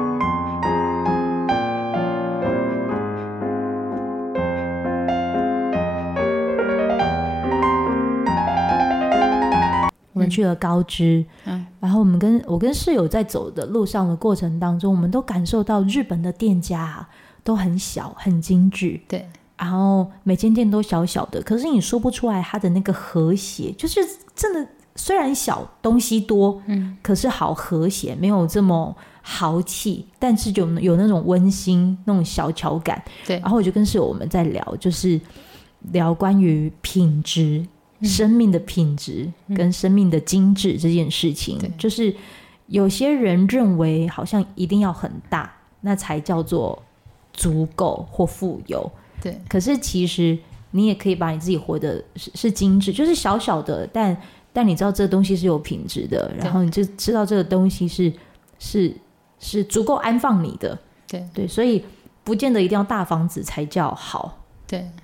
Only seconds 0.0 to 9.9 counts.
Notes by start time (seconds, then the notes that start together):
Already playing: D3 B3 G#4 C#6
0.21 F2 C6
0.63 F3 C4 G#4 A#5
1.06 F3 C4 G#4 G#5
1.49 A#2 G5
1.94 F3 C#4 F4 F5
2.42 A#2 G3 C4 E4 C5
2.89 G#2 G#4
3.41 G#3 C4 F4
3.92 G#3 C4 F4
4.35 F2 C5
4.84 C4 F4
5.08 F5
5.34 G#3 C4 F4
5.73 F2 D#5
6.16 A#3 G4 C#5
6.48 C5
6.59 G3 A#3 G4 A#4
6.69 C#5
6.79 D#5
6.90 F5
6.99 E2 G5
7.43 C4 G4
7.51 A#5
7.62 C6
7.86 A#3 C4 G4
8.26 F2 A#5
8.37 G#5
8.47 F5
8.57 G5
8.69 C4 F4 G#5
8.80 G5
8.91 F5
9.01 D#5
9.12 G#3 C4 F4 F5
9.21 G5
9.32 G#5
9.42 A#5
9.52 F2 G#5
9.62 A#5
9.73 B5
9.83 C#6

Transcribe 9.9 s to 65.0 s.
我们去了高知，嗯，然后我们跟我跟室友在走的路上的过程当中，我们都感受到日本的店家都很小，很精致，对，然后每间店都小小的，可是你说不出来它的那个和谐，就是真的。虽然小东西多，嗯，可是好和谐，没有这么豪气，但是就有那种温馨、那种小巧感。对，然后我就跟室友我们在聊，就是聊关于品质、嗯、生命的品质跟生命的精致这件事情。就是有些人认为好像一定要很大，那才叫做足够或富有。对，可是其实你也可以把你自己活得是是精致，就是小小的，但。但你知道这个东西是有品质的，然后你就知道这个东西是是是足够安放你的，对。对，所以不见得一定要大房子才叫好，对，